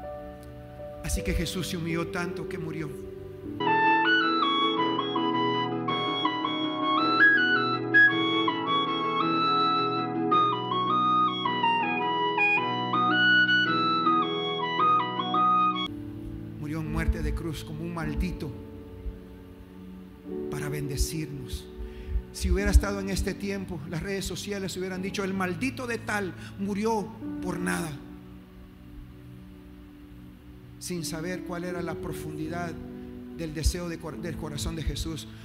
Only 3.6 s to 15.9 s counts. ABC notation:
X:1
M:6/8
L:1/16
Q:3/8=108
K:E
V:1 name="Tin whistle"
a4 f'2 e'2 c'4 | b2 c'2 b2 b6 | c'4 b2 c'4 c'2 | e'2 g'2 f'2 e'2 z2 g'2 |
c'4 b2 c'2 c'4 | e'8- e'2 z2 | [K:B] d'2 b2 c'2 d'4 c'2 | b2 a3/2 a/2 g2 b4 g2 |
b4 d'2 f'4 f'2 | e'4 d'2 c'4 b2 | d'2 b2 c'2 d'4 c'2 |]
V:2 name="Harp"
[A,,,A,,]2 [CEA]2 [CEA]2 E,,2 [CEA]2 [CEA]2 | [E,,,E,,]2 [B,EG]2 [B,EG]2 B,,2 [B,EG]2 [B,EG]2 | [D,,,D,,]2 [CDF]2 [CDF]2 D,,2 [CDF]2 [CDF]2 | [E,,,E,,]2 [B,EG]2 [B,EG]2 B,,2 [B,EG]2 [B,EG]2 |
[A,,,A,,]2 [CEA]2 [CEA]2 E,,2 [CEA]2 [CEA]2 | [E,,,E,,]2 [B,EG]2 [B,EG]2 B,,2 [B,EG]2 [B,EG]2 | [K:B] [B,,,B,,]4 [B,DF]2 [B,DF]4 z2 | [E,,,E,,]4 [B,EG]2 [B,EG]4 z2 |
[B,,,B,,]4 [B,DF]2 [B,DF]4 z2 | [E,,,E,,]4 [B,EG]2 [B,EG]4 z2 | [B,,,B,,]4 [B,DF]2 [B,DF]4 z2 |]